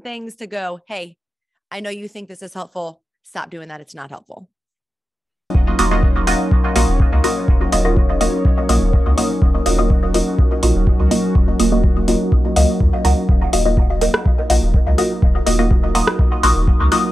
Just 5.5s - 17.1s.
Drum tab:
HH |--o---o---o---o-|--o---o---o---o-|--o---o---o---o-|--o---o---o---o-|
SD |----------------|----------------|----------------|----------------|
BD |o---o---o---o---|o---o---o---o---|o---o---o---o---|o---o---o---o---|

HH |--o---o---o---o-|--o---o---o---o-|
SD |-------r--------|-------r--------|
BD |o---o---o---o---|o---o---o---o---|